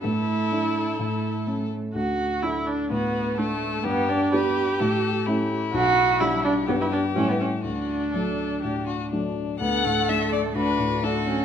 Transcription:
<<
  \new Staff \with { instrumentName = "Violin" } { \time 4/4 \key d \major \tempo 4 = 126 a'2.~ a'8 r8 | r2 fis'4 a'4 | g'4 b'4 a'4 e'4~ | e'2 g'2 |
fis'4 a'4 g'8 fis'8 d'4 | fis''4 e''8 d''8 b'4 a'4 | }
  \new Staff \with { instrumentName = "Viola" } { \time 4/4 \key d \major e'2. r4 | fis'4 e'8 d'8 b4 a4 | b8 d'8 g'2~ g'8 r8 | fis'4 e'8 d'8 b16 e'16 d'8 cis'16 b16 cis'8 |
d'2. r4 | b8 a4. d'4 d'8 cis'8 | }
  \new Staff \with { instrumentName = "Cello" } { \time 4/4 \key d \major a2 a4. r8 | r4 a4 r4 a4 | r4 b4 r4 a4 | r4 g4 g4 g4 |
r4 fis4 r4 fis4 | a'2 fis'4 fis'4 | }
  \new Staff \with { instrumentName = "Grand piano" } { \time 4/4 \key d \major a,4 <a d' e'>4 a,4 <a cis' a'>4 | d,4 <a d' a'>4 a,4 <a d' a'>4 | g,4 <b d' g'>4 a,4 <a cis' e'>4 | b,,4 <g d' g'>4 <g, g b g'>4 <a, g a e'>4 |
d,4 <fis a d'>4 a,4 <fis a d'>4 | d,8 a,8 <a d' a'>8 a8 d,8 a,8 <a d' a'>8 a8 | }
>>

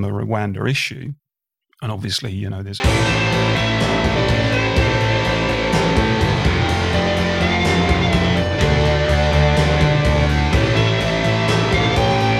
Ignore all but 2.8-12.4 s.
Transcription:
<<
  \new Staff \with { instrumentName = "Lead electric guitar" } { \time 4/4 \key a \minor \tempo 4 = 125 r8 c''16 c''8. e''4~ e''16 d''8. c''8~ | c''2.~ c''8 r8 | r8 d''16 d''8. f''4~ f''16 e''8. d''8~ | d''2.~ d''8 r8 |
r8 e''4. e''8 f''8 g''4 | }
  \new Staff \with { instrumentName = "Distorted electric guitar" } { \clef bass \time 4/4 \key a \minor <a, e a>1 | <a, e a>2.~ <a, e a>8 <f, c f>8~ | <f, c f>2.~ <f, c f>8 r8 | <d a d'>1 |
<a, e a>1 | }
  \new Staff \with { instrumentName = "Picked electric bass" } { \clef bass \time 4/4 \key a \minor a,,8 a,,8 a,,8 a,,8 a,,8 a,,8 a,,4 | a,,4 a,,8 a,,8 a,,8 a,8 g,,8 f,,8 | f,,8 f,,8 f,,8 f,,8 f,,8 f,,8 f,,4 | d,4 d,8 d,8 d,8 d8 d,4 |
a,,8 a,,8 a,,8 a,,8 a,,8 a,,8 a,,4 | }
  \new DrumStaff \with { instrumentName = "Drums" } \drummode { \time 4/4 <cymc bd>8 cymc8 cymc8 cymc8 <cymc sn>8 <cymc bd>8 <cymc bd>16 sn16 cymc8 | <cymc bd>8 cymc8 cymc8 cymc8 <cymc sn>8 <cymc bd>8 <cymc bd>16 sn16 <cymc bd>8 | cymc8 cymc8 cymc8 cymc8 <cymc sn>8 <cymc bd>8 <cymc bd>8 cymc8 | <cymc bd>8 cymc8 cymc8 cymc8 <cymc sn>8 <cymc bd>8 <cymc bd>16 sn16 cymc8 |
<cymc bd>8 cymc8 cymc8 cymc8 <cymc sn>8 <cymc bd>8 <cymc bd>16 sn16 cymc8 | }
>>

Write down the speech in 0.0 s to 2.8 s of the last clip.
the Rwanda issue, and obviously, you know, there's